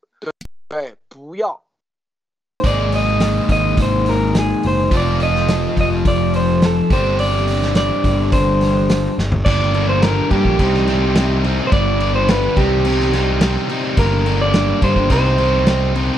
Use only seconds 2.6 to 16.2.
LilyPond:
<<
  \new Staff \with { instrumentName = "Clean electric guitar" } { \time 4/4 \key g \phrygian \tempo 4 = 106 d''8 ees''4 ees''8 c''8 bes'8 aes'8 c''8 | d''8 ees''4 ees''8 d''8 c''8 a'8 c''8 | d''4 d''4 c''4. r8 | d''8. c''16 bes'8 g'2 r16. c''32 |
d''8. c''16 b'8 g'2 r8 | bes'8. d''8. c''8 c''4. r8 | }
  \new Staff \with { instrumentName = "Distorted electric guitar" } { \clef bass \time 4/4 \key g \phrygian <aes bes ees' aes' ees''>1 | <f c' f' a'>2.~ <f c' f' a'>8 <g c' d' g'>8~ | <g c' d' g'>2.~ <g c' d' g'>8 r8 | <g, d g bes d'>8 <g, d g bes d'>8 <g, d g bes d'>8 <g, d g bes d'>8 <c g c' ees'>8 <c g c' ees'>8 <c g c' ees'>8 <c g c' ees'>8 |
<g, d g b d'>8 <g, d g b d'>8 <g, d g b d'>8 <c g c' ees'>8 <c g c' ees'>8 <c g c' ees'>8 <c g c' ees'>8 <c g c' ees'>8 | <g, d g bes d'>8 <g, d g bes d'>8 <g, d g bes d'>8 <g, d g bes d'>8 <c g c' ees'>8 <c g c' ees'>8 <c g c' ees'>8 <c g c' ees'>8 | }
  \new Staff \with { instrumentName = "Picked electric bass" } { \clef bass \time 4/4 \key g \phrygian aes,,4. aes,,8 aes,,4. fis,,8 | f,,4. f,,8 f,,4. g,,8~ | g,,4. g,,8 g,,4. g,,8 | g,,4. g,16 bes,,16 c,2 |
g,,4. c,2 r8 | g,,4. g,16 g,,16 c,2 | }
  \new DrumStaff \with { instrumentName = "Drums" } \drummode { \time 4/4 <hho bd>8 hho8 <hho sn>8 <hho bd>8 <hho bd>8 <hho sn>8 <hho sn>8 hho8 | <hho bd>8 hho16 sn16 <hho sn>8 <hho bd>8 <hho bd>8 hho8 <hho sn>8 <hho bd>8 | hho8 hho16 sn16 <hho sn>8 <hho bd>8 <hho bd>8 <hho sn>8 <hho sn>8 sn16 tomfh16 | <cymc bd>8 cymc8 <cymc sn>8 <cymc bd>16 bd16 <cymc bd>16 sn16 <cymc sn>8 <cymc sn>8 cymc8 |
<cymc bd>8 cymc8 <cymc sn>8 <cymc bd>8 cymc16 sn16 <cymc sn>8 <cymc sn>8 cymc8 | <cymc bd>8 cymc8 <cymc sn>8 <cymc bd>16 bd16 <cymc bd>8 cymc8 <cymc sn>8 cymc8 | }
>>